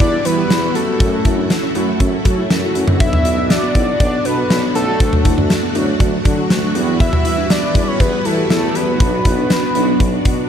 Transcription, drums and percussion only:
0.00 kick loud
0.00 closed hi-hat medium
0.25 closed hi-hat medium
0.50 snare loud
0.50 closed hi-hat medium
0.75 closed hi-hat medium
1.00 kick loud
1.00 closed hi-hat medium
1.25 kick loud
1.25 closed hi-hat medium
1.50 snare loud
1.50 closed hi-hat medium
1.75 closed hi-hat medium
1.75 cowbell medium
2.00 kick loud
2.00 closed hi-hat medium
2.25 kick loud
2.25 closed hi-hat medium
2.25 cowbell medium
2.50 snare loud
2.50 closed hi-hat medium
2.75 closed hi-hat medium
2.87 mid tom medium
3.00 kick loud
3.00 closed hi-hat medium
3.13 mid tom medium
3.25 closed hi-hat medium
3.50 snare loud
3.50 closed hi-hat medium
3.75 kick loud
3.75 closed hi-hat medium
4.00 kick loud
4.00 closed hi-hat medium
4.25 closed hi-hat medium
4.50 snare loud
4.50 closed hi-hat medium
4.75 closed hi-hat medium
5.00 kick loud
5.00 closed hi-hat medium
5.13 mid tom medium
5.25 kick loud
5.25 closed hi-hat medium
5.38 mid tom medium
5.50 snare loud
5.50 closed hi-hat medium
5.75 closed hi-hat medium
5.75 cowbell medium
6.00 kick loud
6.00 closed hi-hat medium
6.25 kick loud
6.25 closed hi-hat medium
6.50 snare loud
6.50 closed hi-hat medium
6.75 closed hi-hat medium
6.75 cowbell medium
7.00 kick loud
7.00 closed hi-hat medium
7.13 mid tom medium
7.25 closed hi-hat medium
7.50 snare loud
7.50 closed hi-hat medium
7.75 kick loud
7.75 closed hi-hat medium
8.00 kick loud
8.00 closed hi-hat medium
8.25 closed hi-hat medium
8.50 snare loud
8.50 closed hi-hat medium
8.75 closed hi-hat medium
9.00 kick loud
9.00 closed hi-hat medium
9.25 kick loud
9.25 closed hi-hat medium
9.50 snare loud
9.50 closed hi-hat medium
9.75 closed hi-hat medium
10.00 kick loud
10.00 closed hi-hat medium
10.25 kick loud
10.25 closed hi-hat medium

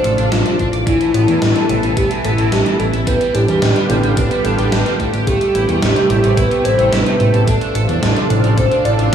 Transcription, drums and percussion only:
0.04 closed hi-hat medium
0.18 closed hi-hat soft
0.32 snare loud
0.32 closed hi-hat loud
0.46 closed hi-hat soft
0.59 kick medium
0.59 closed hi-hat soft
0.73 closed hi-hat soft
0.87 kick loud
0.87 closed hi-hat medium
1.01 closed hi-hat soft
1.14 closed hi-hat medium
1.28 closed hi-hat soft
1.42 snare loud
1.42 closed hi-hat medium
1.56 closed hi-hat soft
1.69 closed hi-hat medium
1.69 mid tom medium
1.83 closed hi-hat soft
1.97 kick loud
1.97 closed hi-hat medium
2.11 closed hi-hat soft
2.25 closed hi-hat medium
2.38 closed hi-hat soft
2.52 snare loud
2.52 closed hi-hat medium
2.66 closed hi-hat soft
2.80 closed hi-hat soft
2.94 closed hi-hat soft
3.07 kick loud
3.07 closed hi-hat medium
3.21 closed hi-hat soft
3.35 closed hi-hat medium
3.48 closed hi-hat soft
3.62 snare loud
3.62 closed hi-hat medium
3.76 closed hi-hat soft
3.90 closed hi-hat medium
3.90 mid tom medium
4.03 closed hi-hat soft
4.17 kick loud
4.17 closed hi-hat medium
4.17 mid tom medium
4.31 closed hi-hat soft
4.45 closed hi-hat medium
4.59 closed hi-hat soft
4.72 snare loud
4.72 closed hi-hat medium
4.86 closed hi-hat soft
5.00 kick medium
5.00 closed hi-hat soft
5.14 closed hi-hat soft
5.27 kick loud
5.27 closed hi-hat medium
5.41 closed hi-hat soft
5.55 closed hi-hat medium
5.69 closed hi-hat soft
5.82 snare loud
5.82 closed hi-hat medium
5.96 closed hi-hat soft
6.10 closed hi-hat medium
6.10 mid tom medium
6.24 closed hi-hat soft
6.37 kick loud
6.37 closed hi-hat medium
6.51 closed hi-hat soft
6.65 closed hi-hat medium
6.79 closed hi-hat soft
6.93 snare loud
6.93 closed hi-hat medium
7.06 closed hi-hat soft
7.20 closed hi-hat soft
7.34 closed hi-hat soft
7.47 kick loud
7.47 closed hi-hat medium
7.61 closed hi-hat soft
7.75 closed hi-hat medium
7.89 closed hi-hat soft
8.03 snare loud
8.03 closed hi-hat medium
8.16 closed hi-hat soft
8.30 closed hi-hat medium
8.30 mid tom loud
8.44 closed hi-hat soft
8.58 kick loud
8.58 closed hi-hat medium
8.58 mid tom medium
8.71 closed hi-hat soft
8.85 closed hi-hat medium
8.99 closed hi-hat soft

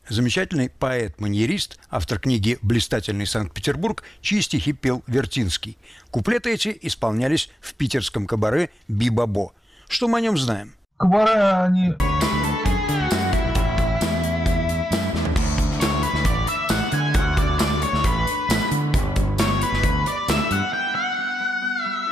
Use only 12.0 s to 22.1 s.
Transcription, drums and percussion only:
12.21 snare loud
12.21 closed hi-hat medium
12.21 tambourine loud
12.44 closed hi-hat medium
12.66 kick medium
12.66 closed hi-hat medium
12.89 closed hi-hat medium
13.11 snare loud
13.11 closed hi-hat medium
13.11 tambourine loud
13.33 kick medium
13.33 closed hi-hat medium
13.55 kick loud
13.55 closed hi-hat medium
13.78 kick medium
13.78 closed hi-hat medium
14.01 snare loud
14.01 closed hi-hat medium
14.01 tambourine loud
14.23 closed hi-hat medium
14.46 kick medium
14.46 closed hi-hat medium
14.69 closed hi-hat medium
14.92 snare loud
14.92 closed hi-hat medium
14.92 tambourine loud
15.15 snare soft
15.25 floor tom medium
15.36 kick loud
15.36 crash loud
15.58 kick medium
15.58 closed hi-hat medium
15.71 snare soft
15.81 snare loud
15.81 closed hi-hat medium
15.81 tambourine loud
16.03 closed hi-hat medium
16.15 snare soft
16.25 kick medium
16.25 closed hi-hat medium
16.47 closed hi-hat medium
16.69 snare loud
16.69 closed hi-hat medium
16.69 tambourine loud
16.92 closed hi-hat medium
17.14 kick loud
17.14 closed hi-hat medium
17.37 kick medium
17.37 closed hi-hat medium
17.59 snare loud
17.59 closed hi-hat medium
17.59 tambourine loud
17.82 closed hi-hat medium
17.95 snare soft
18.04 kick medium
18.04 closed hi-hat medium
18.27 closed hi-hat medium
18.50 snare loud
18.50 closed hi-hat medium
18.50 tambourine loud
18.71 closed hi-hat medium
18.94 kick loud
18.94 closed hi-hat medium
19.16 kick medium
19.16 closed hi-hat medium
19.38 snare loud
19.38 closed hi-hat medium
19.38 tambourine loud
19.61 closed hi-hat medium
19.74 snare soft
19.83 kick medium
19.83 closed hi-hat medium
20.06 closed hi-hat medium
20.28 snare loud
20.28 closed hi-hat medium
20.28 tambourine loud
20.51 closed hi-hat medium

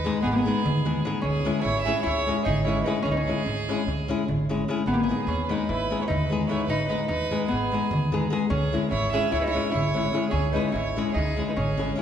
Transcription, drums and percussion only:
0.07 darbuka tek medium
0.17 darbuka tek soft
0.26 darbuka tek medium
0.57 darbuka tek soft
0.66 darbuka dum loud
0.77 darbuka tek soft
0.86 darbuka tek medium
0.96 darbuka tek soft
1.05 darbuka tek medium
1.25 darbuka dum medium
1.46 darbuka tek medium
1.56 darbuka tek soft
1.65 darbuka tek medium
1.77 darbuka tek soft
1.87 darbuka tek medium
1.97 darbuka tek soft
2.07 darbuka tek medium
2.30 darbuka tek medium
2.39 darbuka tek soft
2.48 darbuka dum medium
2.58 darbuka tek soft
2.69 darbuka tek medium
2.78 darbuka tek soft
2.87 darbuka tek medium
3.06 darbuka dum medium
3.28 darbuka tek medium
3.38 darbuka tek soft
3.47 darbuka tek medium
3.59 darbuka tek soft
3.69 darbuka tek medium
3.78 darbuka tek soft
3.88 darbuka tek medium
3.88 darbuka dum medium
3.98 darbuka tek soft
4.09 darbuka tek medium
4.20 darbuka tek soft
4.29 darbuka dum medium
4.40 darbuka tek soft
4.50 darbuka tek medium
4.69 darbuka tek medium
4.87 darbuka dum medium
5.20 darbuka tek soft
5.29 darbuka tek medium
5.40 darbuka tek soft
5.50 darbuka tek medium
5.61 darbuka tek soft
5.69 darbuka tek medium
5.92 darbuka tek soft
6.02 darbuka tek soft
6.10 darbuka dum medium
6.20 darbuka tek soft
6.40 darbuka tek soft
6.49 darbuka tek medium
6.68 darbuka dum medium
6.89 darbuka tek medium
7.00 darbuka tek soft
7.09 darbuka tek medium
7.20 darbuka tek soft
7.32 darbuka tek medium
7.42 darbuka tek soft
7.52 darbuka tek medium
7.73 darbuka tek medium
7.84 darbuka tek soft
7.93 darbuka dum medium
8.04 darbuka tek soft
8.14 darbuka tek medium
8.24 darbuka tek soft
8.33 darbuka tek medium
8.52 darbuka dum medium
8.74 darbuka tek medium
8.84 darbuka tek soft
8.93 darbuka tek medium
9.04 darbuka tek soft
9.15 darbuka tek medium
9.25 darbuka tek soft
9.34 darbuka tek medium
9.56 darbuka tek medium
9.65 darbuka tek soft
9.75 darbuka dum loud
9.87 darbuka tek soft
9.97 darbuka tek medium
10.06 darbuka tek soft
10.16 darbuka tek medium
10.34 darbuka dum medium
10.47 darbuka tek soft
10.57 darbuka tek medium
10.76 darbuka tek medium
10.87 darbuka tek soft
10.98 darbuka tek medium
11.18 darbuka tek medium
11.18 darbuka dum medium
11.30 darbuka tek soft
11.41 darbuka tek medium
11.60 darbuka dum medium
11.70 darbuka tek soft
11.81 darbuka tek medium

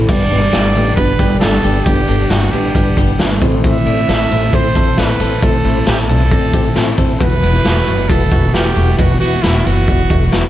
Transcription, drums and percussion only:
0.09 kick loud
0.09 crash loud
0.31 ride medium
0.52 snare loud
0.52 ride medium
0.75 ride medium
0.97 kick loud
0.97 ride medium
1.19 kick loud
1.19 ride medium
1.41 snare loud
1.41 ride medium
1.63 ride medium
1.86 kick loud
1.86 ride medium
2.08 ride medium
2.30 snare loud
2.30 ride medium
2.53 ride medium
2.75 kick loud
2.75 ride medium
2.97 kick loud
2.97 ride medium
3.19 snare loud
3.19 ride medium
3.41 kick loud
3.41 ride medium
3.64 kick loud
3.64 ride medium
3.86 ride medium
4.09 snare loud
4.09 ride medium
4.31 ride medium
4.53 kick loud
4.53 ride medium
4.75 kick loud
4.75 ride medium
4.98 snare loud
4.98 ride medium
5.20 ride medium
5.42 kick loud
5.42 ride medium
5.64 ride medium
5.86 snare loud
5.86 ride medium
6.09 ride medium
6.31 kick loud
6.31 ride medium
6.53 kick loud
6.53 ride medium
6.76 snare loud
6.76 ride medium
6.98 kick medium
6.98 open hi-hat medium
6.98 ride medium
7.20 kick loud
7.20 hi-hat pedal medium
7.20 ride medium
7.43 ride medium
7.65 snare loud
7.65 ride medium
7.88 ride medium
8.10 kick loud
8.10 ride medium
8.32 kick loud
8.32 ride medium
8.54 snare loud
8.54 ride medium
8.76 ride medium
8.98 kick loud
8.98 ride medium
9.21 ride medium
9.43 snare loud
9.43 ride medium
9.66 ride medium
9.88 kick loud
9.88 ride medium
10.10 kick loud
10.10 ride medium
10.32 snare loud
10.32 ride medium

